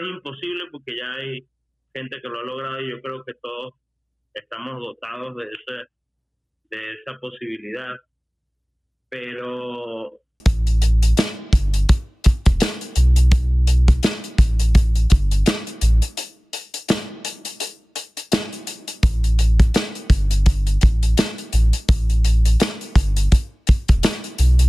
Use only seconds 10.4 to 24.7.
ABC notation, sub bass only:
X:1
M:4/4
L:1/16
Q:"Swing 16ths" 1/4=84
K:G
V:1 name="Sub bass" clef=bass
A,,,4 z2 G,,,2 z3 E,,, z2 B,,,2- | B,,,4 z2 A,,,4 G,,,2 z2 A,,, z | z16 | A,,,4 z2 G,,,4 A,,,2 z2 A,,, z |
A,,,4 z2 G,,,2 z3 E,,, z2 B,,,2 |]